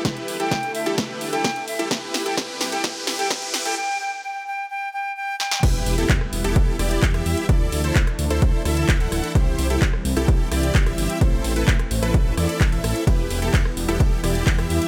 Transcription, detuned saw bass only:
X:1
M:4/4
L:1/16
Q:1/4=129
K:Em
V:1 name="Detuned saw bass" clef=bass
z16 | z16 | z16 | E,,,2 E,,,2 E,, z E,,, E,,, E,,, z E,,,2 E,,2 E,, z |
D,,2 D,,2 D,,, z D,, D,, D,, z D,,2 D,,,2 D,,, z | C,,2 C,,2 G,,, z C,, C,, C,, z C,,2 G,,,2 G,,, z | A,,,2 A,,,2 A,, z A,,, A,,, A,,,2 E,, z A,,,2 A,,, z | E,,,2 E,,,2 E,, z E,,, E,,, E,,, z E,,,2 E,,2 E,, z |]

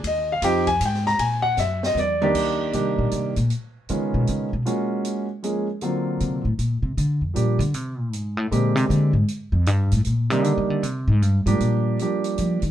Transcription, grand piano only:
X:1
M:3/4
L:1/16
Q:"Swing" 1/4=156
K:Eb
V:1 name="Grand piano"
e2 f2 g2 a2 g2 b2 | a2 ^f2 _f2 e2 d3 z | z12 | z12 |
z12 | z12 | z12 | z12 |
z12 | z12 | z12 |]
V:2 name="Grand piano"
z4 [F,CEG]2 z6 | z8 z2 [E,B,DG]2- | [E,B,DG]4 [E,G,B,DG]6 z2 | z4 [E,A,_C_DF]6 z2 |
[A,B,_DF_G]6 z2 [F,A,B,DA]2 z2 | [D,^F,^A,C^E]6 z6 | z4 [F,G,B,DG]2 z6 | z4 [D,A,B,CG]6 z2 |
z8 z2 [E,G,B,DG]2- | [E,G,B,DG]4 z6 [F,G,B,DG]2- | [F,G,B,DG]4 [F,G,B,DG]6 z2 |]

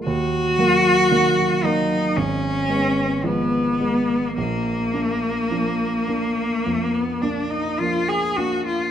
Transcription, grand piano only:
X:1
M:4/4
L:1/8
Q:1/4=53
K:Bbphr
V:1 name="Grand piano"
E,, [G,B,] [E,G,B,] [G,B,] A,,, [A,C] [F,A,C] [A,C] | B,,, [B,=D] [F,B,D] [B,D] F,, [B,D] [F,B,D] [B,D] |]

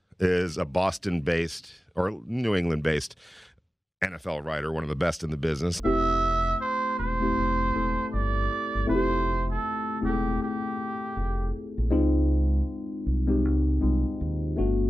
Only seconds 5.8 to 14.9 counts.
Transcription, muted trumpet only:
X:1
M:4/4
L:1/16
Q:"Swing 16ths" 1/4=79
K:F
V:1 name="Muted trumpet"
e4 c2 c6 d4 | c3 A3 G2 G6 z2 | z16 |]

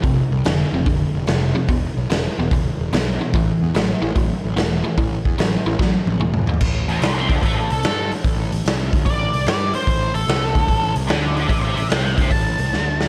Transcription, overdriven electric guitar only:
X:1
M:4/4
L:1/8
Q:"Swing" 1/4=147
K:Am
V:1 name="Overdriven electric guitar" clef=bass
[F,,C,]2 [F,,D,] [F,,C,] [F,,D,]2 [F,,C,] [F,,C,] | [E,,B,,]2 [E,,^C,] [E,,B,,] [E,,C,]2 [E,,B,,] [E,,B,,] | [A,,E,]2 [A,,^F,] [A,,E,] [A,,F,]2 [A,,E,] [A,,E,] | [A,,E,]2 [A,,^F,] [A,,E,] [A,,F,]2 [A,,E,] [A,,E,] |
z8 | z8 | z8 | z8 |]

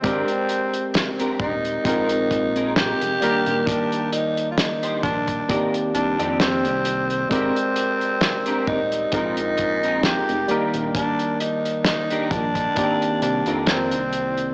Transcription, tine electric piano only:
X:1
M:4/4
L:1/8
Q:"Swing 16ths" 1/4=66
K:Eb
V:1 name="Tine electric piano"
[A,CGBd]4 [A,CEFB]3 [E,G,B,Bd]- | [E,G,B,Bd]4 [E,B,CGd]4 | [A,CGBd]4 [A,CEFB]3 [E,G,B,Bd]- | [E,G,B,Bd]4 [E,B,CGd]4 |]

